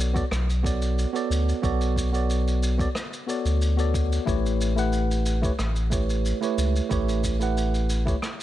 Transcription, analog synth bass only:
Already playing: B1
0.32 B1
1.30 D2
1.63 B1
3.45 D2
4.27 A1
5.59 A1
6.58 C#2
6.91 A1

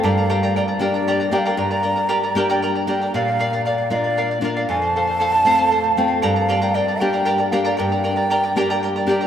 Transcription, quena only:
0.07 F5
0.57 D5
0.83 D5
1.34 F5 G5
1.59 A#5
2.89 G5
3.15 F5
3.65 D5
3.93 D#5
3.97 D5
4.44 F5
4.69 G#5
4.87 A5
5.97 G5
6.23 F5
6.75 D5
7.01 G5
7.52 F5
7.78 G5
9.09 G5

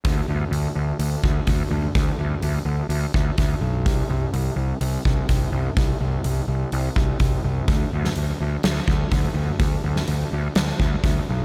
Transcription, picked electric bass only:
0.05 D2
0.28 D2
0.51 D2
0.75 D2
0.99 D2
1.24 D2
1.47 D2
1.71 D2
1.96 D2
2.19 D2
2.43 D2
2.65 D2
2.89 D2
3.14 D2
3.38 D2
3.61 B1
3.86 C2
4.10 C2
4.34 C2
4.56 C2
4.81 C2
5.05 C2
5.29 C2
5.52 C2
5.77 C2
6.01 C2
6.25 C2
6.48 C2
6.72 C2
6.96 C2
7.20 C2
7.44 C2
7.68 D2
7.93 D2
8.16 D2
8.40 D2
8.64 D2
8.88 D2
9.11 D2
9.34 D2
9.60 D2
9.84 D2
10.08 D2
10.32 D2
10.56 D2
10.80 D2
11.03 D2
11.29 B1

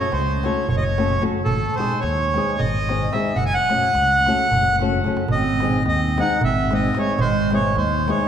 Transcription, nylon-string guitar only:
0.44 A3 C#4 F#4 A4
0.98 A3 C#4 F#4 A4
1.21 A3 C#4 F#4 A4
1.78 G#3 C4 D#4 G#4
2.35 G#3 C4 D#4 G#4
2.89 G#3 C4 D#4 G#4
3.14 G#3 C4 D#4 G#4
3.70 A3 C#4 F#4 A4
4.27 A3 C#4 F#4 A4
4.81 A3 C#4 F#4 A4
5.05 A3 C#4 F#4 A4
5.61 G#3 C4 D#4 G#4
6.18 G#3 C4 D#4 G#4
6.72 G#3 C4 D#4 G#4
6.96 G#3 C4 D#4 G#4
7.52 G#3 C4 D#4 G#4
8.07 G#3 C4 D#4 G#4

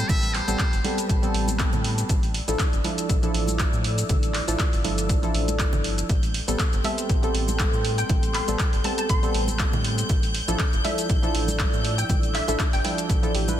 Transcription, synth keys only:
Already playing: G3 B3 C4 A4
0.48 G3 B3 C4 A4
0.84 G3 B3 C4 A4
1.22 G3 B3 C4 A4
2.48 F3 D4 E4 A4
2.84 F3 D4 E4 A4
3.22 F3 D4 E4 A4
4.48 F3 D4 E4 A4
4.84 F3 D4 E4 A4
5.22 F3 D4 E4 A4
6.48 G3 B3 C4 A4
6.84 G3 B3 C4 A4
7.22 G3 B3 C4 A4
8.48 G3 B3 C4 A4
8.84 G3 B3 C4 A4
9.22 G3 B3 C4 A4
10.48 F3 D4 E4 A4
10.84 F3 D4 E4 A4
11.22 F3 D4 E4 A4
12.48 F3 D4 E4 A4
12.84 F3 D4 E4 A4
13.23 F3 D4 E4 A4
13.34 F3 D4 E4 G4
13.48 F3 D4 E4 B4

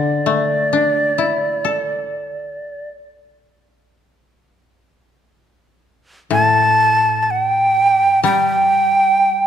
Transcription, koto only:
Already playing: D3 E3
0.26 A3
0.73 D4
1.18 E4
1.65 A4
6.31 A2
8.24 G3

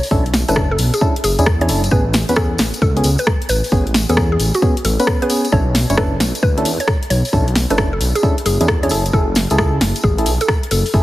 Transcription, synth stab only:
0.11 C#4 D4 E4 A4
0.48 C#4 D4 E4 A4
0.56 C#4 E4 A4
1.01 C#4 D4 E4 A4
1.39 C#4 D4 E4 G#4
1.61 C#4 D4 E4 G#4
1.69 C#4 D4 E4 A4
1.92 B3 C#4 G#4
2.29 B3 C#4 B4
2.37 B3 C#4 G#4
2.97 B3 C#4 G#4
3.72 B3 C#4 G#4
4.09 B3 C#4 G#4
4.17 C#4 G#4
4.62 B3 C#4 G#4
5.00 B3 C#4 B4
5.22 B3 C#4 G#4
5.30 B3 C#4 G#4
5.52 C#4 D4 E4 A4
5.90 C#4 D4 E4 C#5
5.97 C#4 D4 E4 A4
6.58 C#4 D4 E4 A4
7.33 C#4 D4 E4 A4
7.70 C#4 D4 E4 A4
8.23 C#4 D4 E4 A4
8.60 C#4 D4 E4 G#4
8.83 C#4 D4 E4 G#4
8.91 E4 G#4 A4
9.13 E4 G#4 A4
9.51 E4 G#4 A4
10.18 E4 G#4 A4
10.94 E4 G#4 A4

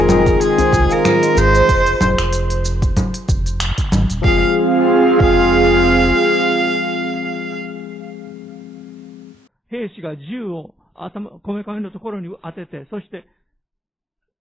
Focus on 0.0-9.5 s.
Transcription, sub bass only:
Already playing: F1
0.73 C2
1.37 G#1
1.69 F1
2.01 F1
2.18 F1
3.28 F1
3.92 G#1
4.10 D#1
4.24 F1
5.20 F1

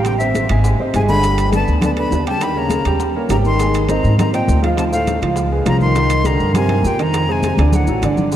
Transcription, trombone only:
0.04 C3
0.19 G2
0.94 C3
1.09 D3
1.54 D3
1.84 D3
1.97 D3
2.26 C#3
2.40 D#3
2.56 C#3
3.29 C#3
3.44 D#3
3.88 D#3
4.17 D#3
4.32 A#2
4.61 G#2
4.77 C3
4.92 A2
5.68 C#3
5.83 D#3
6.27 D3
6.57 C3
6.86 A#2
7.00 D#3
7.31 C3
7.74 A2

